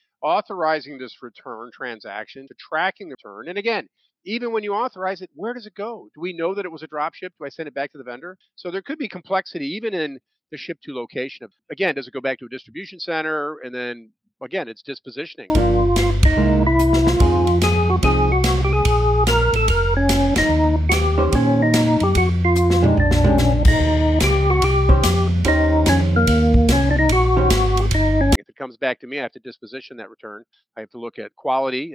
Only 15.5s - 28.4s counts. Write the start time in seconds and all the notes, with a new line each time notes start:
15.54 G1 F3 A#3 D4 F4, kick, ride
15.96 F4, snare, hi-hat pedal, ride
16.23 D#4, kick, ride
16.37 C2 G#3 A#3 E4
16.67 E4
16.79 hi-hat pedal
16.93 snare
17.07 F4, snare
17.20 F2 F3 C4 D#4 G#4, kick, ride
17.47 ride
17.61 G#4, snare, hi-hat pedal, ride
17.90 F#4
18.03 C2 F3 C4 D#4 G#4, kick, ride
18.32 F#4
18.44 snare, hi-hat pedal, ride
18.64 G4
18.73 G#4
18.85 A#1, kick, ride
19.27 A#4, snare, hi-hat pedal, ride
19.53 A1 A4, ride
19.68 F1 A#4, kick, ride
19.97 C#4
20.09 snare, hi-hat pedal, ride
20.35 F1 D#4, snare, ride
20.49 D#2
20.89 F#4 G4, snare, hi-hat pedal, ride
21.18 D#3 C#4 G4 C5
21.32 A#2 C#4, kick, ride
21.62 D#4
21.74 snare, hi-hat pedal, ride
22.00 F#2 G4, ride
22.15 F2 F#4, kick, ride
22.45 F4
22.55 hi-hat pedal
22.70 snare
22.83 G#3 D4 D#4 G4, mid tom
22.97 A#1 D4, floor tom
23.11 snare
23.24 G#3 C#4 D4 G4, mid tom
23.38 C#4, snare, hi-hat pedal
23.65 D#4, kick, crash
23.80 D#2, kick
24.20 C#2 G4, kick, snare, hi-hat pedal, ride
24.50 F#4
24.62 C2 G4, kick, ride
24.89 D#3 C#4 G4 C5, kick
25.03 F2, kick, snare, hi-hat pedal, ride
25.45 D#2 D#3 C#4 D#4 G4 C5, kick, ride
25.86 F2 C#4, kick, snare, hi-hat pedal, ride
26.16 A#3
26.27 D#2, kick, ride
26.54 kick
26.68 C2 C#4, kick, snare, hi-hat pedal, ride
26.91 D4
26.99 D#4
27.09 A#1 F#4, kick, ride
27.37 D#3 C#4 G4 C5
27.50 G#1, kick, snare, hi-hat pedal, ride
27.77 G4, ride
27.91 G1 D#4, kick, ride
28.21 C#4
28.32 F1, hi-hat pedal, ride